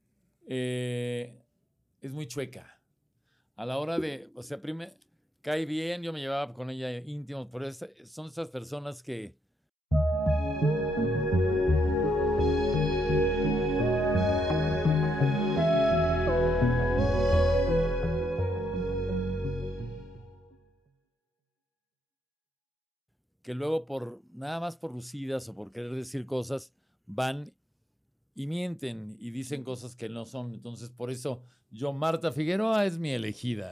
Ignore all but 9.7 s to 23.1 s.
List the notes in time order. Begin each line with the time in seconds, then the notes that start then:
9.91 D#1 D#2 G#3 D#5 G#5
10.08 C#4
10.26 D#2
10.41 F#4
10.62 D#3 A#4
10.82 A#4
10.97 A#2
11.32 F#2 F#4
11.68 D#2
12.02 D#3 G#4
12.38 D#2
12.73 D#2 A#4
13.09 D#2
13.44 D#3
13.79 A#2 D#5
14.14 F#2
14.50 D#3
14.85 D#3
15.21 C#3
15.56 E1 E2 E5
15.91 E2
16.27 E3 B4
16.62 B2
16.83 B4
16.97 G#2 C#5
17.32 E2
17.68 E3 B4
18.03 E2
18.38 F#1 F#2 A#4
18.74 F#2
19.09 F#3
19.39 A#4
19.45 C#3
19.80 A#2
20.15 A#2
20.50 C#3
20.86 C#3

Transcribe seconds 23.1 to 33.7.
que luego por, nada más por lucidas o por querer decir cosas, van y mienten y dicen cosas que no son. Entonces, por eso yo, Marta Figueroa es mi elegida.